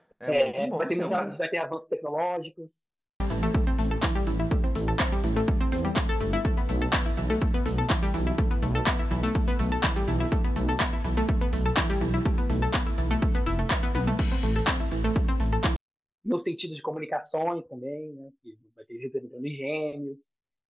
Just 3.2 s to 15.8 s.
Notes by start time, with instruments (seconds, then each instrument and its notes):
3.30 detuned saw bass A1, synth pluck E3, open hi-hat
3.43 synth pluck A3
3.54 synth pluck A3, kick
3.67 synth pluck C4
3.79 detuned saw bass A1, synth pluck A3, open hi-hat
3.91 synth pluck A4
4.03 synth pluck E3, kick, clap
4.15 synth pluck G3
4.27 detuned saw bass A1, synth pluck E3, open hi-hat
4.40 synth pluck E4
4.51 synth pluck A3, kick
4.64 synth pluck C4
4.75 detuned saw bass A1, synth pluck A3, open hi-hat
4.88 synth pluck A4
4.99 synth pluck C4, kick, clap
5.12 synth pluck G3
5.24 detuned saw bass A1, synth pluck E3, open hi-hat
5.36 synth pluck A3
5.48 synth pluck A3, kick
5.61 synth pluck C4
5.72 detuned saw bass E2, synth pluck C4, open hi-hat
5.85 synth pluck G3
5.96 synth pluck A3, kick, clap
6.09 synth pluck A4
6.20 detuned saw bass G1, synth pluck A3, open hi-hat
6.33 synth pluck E4
6.45 synth pluck A3, kick, closed hi-hat
6.57 synth pluck B3, closed hi-hat
6.69 detuned saw bass B1, synth pluck A3, open hi-hat
6.82 synth pluck A4, closed hi-hat
6.93 synth pluck B3, kick, clap, closed hi-hat
7.06 synth pluck E4, closed hi-hat
7.17 detuned saw bass B1, synth pluck E3, open hi-hat
7.30 synth pluck A3, closed hi-hat
7.42 synth pluck A3, kick, closed hi-hat
7.54 synth pluck B3, closed hi-hat
7.66 detuned saw bass B1, synth pluck A3, open hi-hat
7.78 synth pluck A4, closed hi-hat
7.90 synth pluck E3, kick, clap, closed hi-hat
8.03 synth pluck G3, closed hi-hat
8.14 detuned saw bass B1, synth pluck E3, open hi-hat
8.27 synth pluck E4, closed hi-hat
8.38 synth pluck A3, kick, closed hi-hat
8.51 synth pluck B3, closed hi-hat
8.62 detuned saw bass B1, synth pluck A3, open hi-hat
8.75 synth pluck A4, closed hi-hat
8.87 synth pluck B3, kick, clap, closed hi-hat
8.99 synth pluck E4, closed hi-hat
9.11 detuned saw bass B1, synth pluck E3, open hi-hat
9.23 synth pluck A3, closed hi-hat
9.35 synth pluck A3, kick, closed hi-hat
9.48 synth pluck B3, closed hi-hat
9.59 detuned saw bass B1, synth pluck A3, open hi-hat
9.72 synth pluck A4, closed hi-hat
9.83 synth pluck E3, kick, clap, closed hi-hat
9.96 synth pluck G3, closed hi-hat
10.08 detuned saw bass B1, synth pluck E3, open hi-hat
10.20 synth pluck E4, closed hi-hat
10.32 synth pluck A3, kick, closed hi-hat
10.44 synth pluck B3, closed hi-hat
10.56 detuned saw bass B1, synth pluck A3, open hi-hat
10.69 synth pluck A4, closed hi-hat
10.80 synth pluck B3, kick, clap, closed hi-hat
10.93 synth pluck E4, closed hi-hat
11.04 detuned saw bass B1, synth pluck E3, open hi-hat
11.17 synth pluck A3, closed hi-hat
11.29 synth pluck A3, kick, closed hi-hat
11.41 synth pluck B3, closed hi-hat
11.53 detuned saw bass B1, synth pluck A3, open hi-hat
11.65 synth pluck A4, closed hi-hat
11.77 synth pluck E3, kick, clap, closed hi-hat
11.90 synth pluck G3, closed hi-hat
12.01 detuned saw bass B1, synth pluck E3, open hi-hat
12.14 synth pluck E4, closed hi-hat
12.25 synth pluck A3, kick, closed hi-hat
12.38 synth pluck B3, closed hi-hat
12.50 detuned saw bass B1, synth pluck A3, open hi-hat
12.62 synth pluck A4, closed hi-hat
12.74 synth pluck B3, kick, clap, closed hi-hat
12.86 synth pluck E4, closed hi-hat
12.98 detuned saw bass B1, synth pluck E3, open hi-hat
13.11 synth pluck A3, closed hi-hat
13.22 synth pluck A3, kick, closed hi-hat
13.35 synth pluck B3, closed hi-hat
13.46 detuned saw bass F1, synth pluck E4, open hi-hat
13.59 synth pluck A3, closed hi-hat
13.71 synth pluck B4, kick, clap, closed hi-hat
13.83 synth pluck B3, closed hi-hat
13.95 detuned saw bass B1, synth pluck B3, open hi-hat, high tom
14.07 synth pluck A3, closed hi-hat, mid tom
14.19 synth pluck A3, kick, closed hi-hat, crash
14.32 synth pluck C4, closed hi-hat
14.43 detuned saw bass A1, synth pluck A3, open hi-hat
14.56 synth pluck A4, closed hi-hat
14.67 synth pluck C4, kick, clap, closed hi-hat
14.80 synth pluck E4, closed hi-hat
14.92 detuned saw bass A1, synth pluck E3, open hi-hat
15.04 synth pluck A3, closed hi-hat
15.16 synth pluck A3, kick, closed hi-hat
15.28 synth pluck C4, closed hi-hat
15.40 detuned saw bass A1, synth pluck A3, open hi-hat
15.52 synth pluck A4, closed hi-hat
15.64 synth pluck E3, kick, clap, closed hi-hat